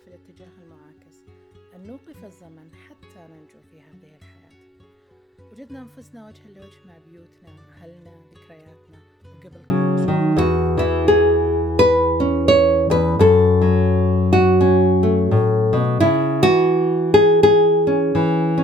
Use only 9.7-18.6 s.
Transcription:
nylon-string guitar
Already playing: C#3 F#3 D#4
10.08 D#3
10.36 E2 F#4
10.77 E3 E4
11.08 G#4
11.79 B4
12.20 C#4
12.48 C#5
12.90 E2 B4
13.19 F#2 A4
13.61 F#3
14.33 F#4
14.61 C#4
15.03 A3
15.31 A2
15.73 B2
16.00 C#3 E4
16.43 E3 F#4
17.14 G#4
17.43 G#4
17.87 C#4
18.15 E3
18.58 C#4

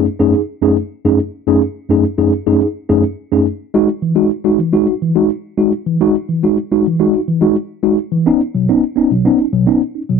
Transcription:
tine electric piano
0.20 F#2 A3 C#4 D#4 G#4
0.34 D#4 G#4
0.61 F#2 A3 C#4 D#4 G#4
1.05 F#2 A3 C#4 D#4 G#4
1.47 F#2 A3 C#4 D#4 G#4
1.90 F#2 A3 C#4 D#4 G#4
2.18 F#2 A3 C#4 D#4 G#4
2.47 F#2 A3 C#4 D#4 G#4
2.61 D#4 G#4
2.89 F#2 A3 C#4 D#4 G#4
3.32 F#2 A3 C#4 D#4 G#4
3.74 G#3 D#4 F#4
4.02 E3
4.15 G#3 D#4 F#4
4.44 G#3 D#4 F#4
4.59 E3
4.73 G#3 D#4 F#4
4.87 D#4 F#4
5.02 E3
5.15 G#3 D#4 F#4
5.57 G#3 D#4 F#4
5.87 E3
6.01 G#3 D#4 F#4
6.29 E3
6.43 G#3 D#4 F#4
6.72 G#3 D#4 F#4
6.87 E3
6.99 G#3 D#4 F#4
7.14 D#4 F#4
7.28 E3
7.41 G#3 D#4 F#4
7.83 G#3 D#4 F#4
8.12 E3
8.26 B3 C#4 D#4
8.55 B2 F#3
8.69 B3 C#4 D#4
8.96 B3 C#4 D#4
9.11 B2 F#3
9.25 B3 C#4 D#4
9.39 C#4 D#4
9.53 B2 F#3
9.67 B3 C#4 D#4
9.95 C#4 D#4
10.09 B2 F#3

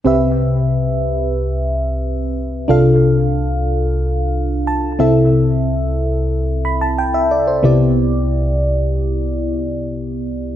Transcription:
fm electric piano
0.05 C2 C3 C4 G4 B4 E5
2.68 C2 C3 D4 F4 A4 F5
4.67 A5
4.99 C2 C3 C4 E4 A4 E5
6.65 B5
6.81 A5
6.98 G5
7.14 E5
7.31 D5
7.47 C5
7.63 C2 C3 B3 E4 G4 D5

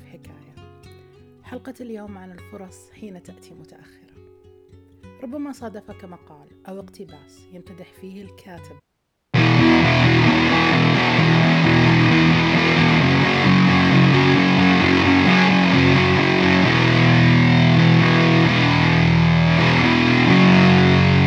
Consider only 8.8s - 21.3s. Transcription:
distorted electric guitar
9.36 E2 B2 E3
9.58 B2 E3
9.81 E2 B2 E3
10.04 B2 E3
10.27 E2 B2 E3
10.49 B2 E3
10.72 E2 B2 E3
10.95 B2 E3
11.18 E2 B2 E3
11.40 B2 E3
11.63 E2 B2 E3
11.86 B2 E3
12.08 E2 B2 E3
12.30 B2 E3
12.53 E2 B2 E3
12.76 B2 E3
12.99 F#2 C#3 F#3
13.21 C#3 F#3
13.44 F#2 C#3 F#3
13.68 C#3 F#3
13.90 F#2 C#3 F#3
14.13 C#3 F#3
14.35 F#2 C#3 F#3
14.58 C#3 F#3
14.81 F#2 C#3 F#3
15.03 C#3 F#3
15.27 F#2 C#3 F#3
15.49 C#3 F#3
15.72 F#2 C#3 F#3
15.95 C#3 F#3
16.17 F#2 C#3 F#3
16.40 C#3 F#3
16.63 E2 B2 E3
17.76 E2 B2 E3
17.99 E2 B2 E3
18.45 E2 B2 E3
19.58 E2 B2 E3
19.81 E2 B2 E3
20.26 F#2 C#3 F#3

